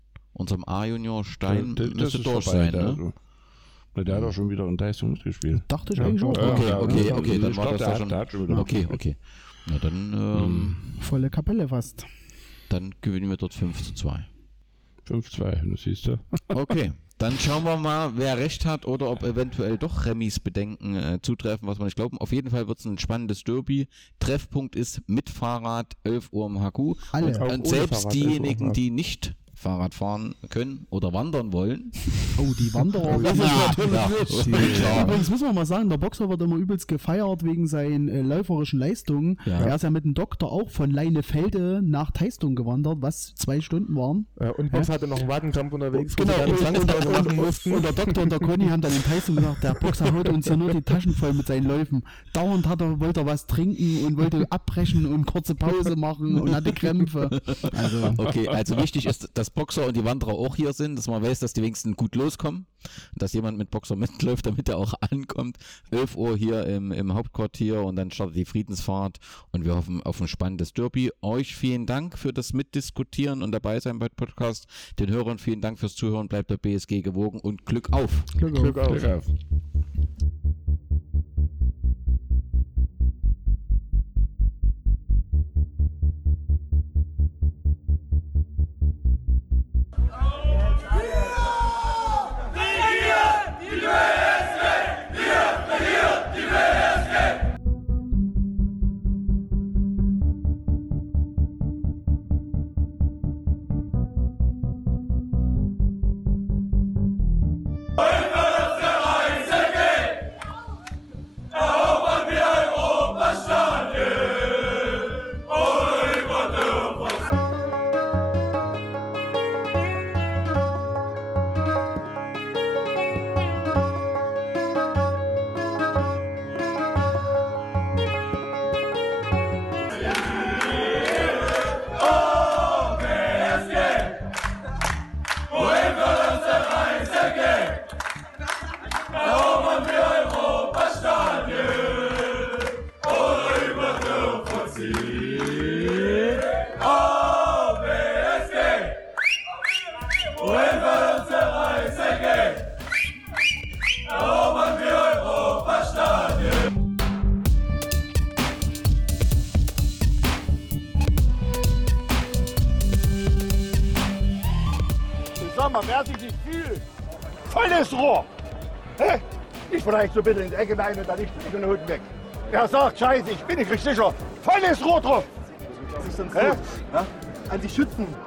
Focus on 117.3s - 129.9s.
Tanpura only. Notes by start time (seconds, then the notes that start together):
Already playing: C#2 G#2 C#3
117.47 C#3
118.05 C#2
118.60 G#2
119.17 C#3
119.73 C#3
120.29 C#2
120.85 G#2
121.42 C#3
121.99 C#3
122.53 C#2
123.10 G#2
123.66 C#3
124.22 C#3
124.77 C#2
125.30 G#2
125.88 C#3
126.43 C#3
126.96 G#2
127.49 C#3
128.07 C#3
128.62 C#2
129.18 G#2
129.71 C#3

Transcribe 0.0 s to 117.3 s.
unserem A-Junior Stein Das- das müsste ist durch sein, ne? also- Na, der hat doch schon wieder in Leistung mitgespielt. Dachte ich Ja, eigentlich auch. ja, Okay, okay, okay, ich dann war das ja schon. der hat schon wieder Okay, okay. Na dann, ähm, Volle Kapelle fast. dann gewinnen wir dort 5 zu 2. 5-2, das siehst du. Okay, dann schauen wir mal, wer recht hat oder ob eventuell doch Remis Bedenken äh, zutreffen, was wir nicht glauben. Auf jeden Fall wird es ein spannendes Derby. Treffpunkt ist mit Fahrrad 11 Uhr im HQ. Alle. Und, Auch und selbst Fahrrad 11 Uhr, diejenigen, die nicht Fahrrad fahren können oder wandern wollen. Oh, die Wanderer. Ja, ja, klar. Übrigens müssen wir mal sagen, der Boxer wird immer übelst gefeiert wegen seinen äh, läuferischen Leistungen. Ja. Er ist ja mit dem Doktor auch von Leinefelde nach Teistung gewandert, was zwei Stunden waren. Und Box hatte noch einen Wadenkampf unterwegs, Genau, und, dann und, und, mussten. und der Doktor und der Conny haben dann in Teistung gesagt, der Boxer haut uns hier nur die Taschen voll mit seinen Läufen. Dauernd hat er, wollte er was trinken und wollte abbrechen und kurze Pause machen und hatte Krämpfe. Also, Okay, also wichtig ist, dass Boxer und die Wanderer auch hier sind, dass man weiß, dass die wenigsten gut loskommen, dass jemand mit Boxer mitläuft, damit er auch ankommt. 11 Uhr hier im, im Hauptquartier und dann startet die Friedensfahrt und wir hoffen auf ein spannendes Derby. Euch vielen Dank für das Mitdiskutieren und dabei sein bei Podcast. Den Hörern vielen Dank fürs Zuhören, bleibt der BSG gewogen und Glück auf. Glück auf. Glück auf. Glück auf.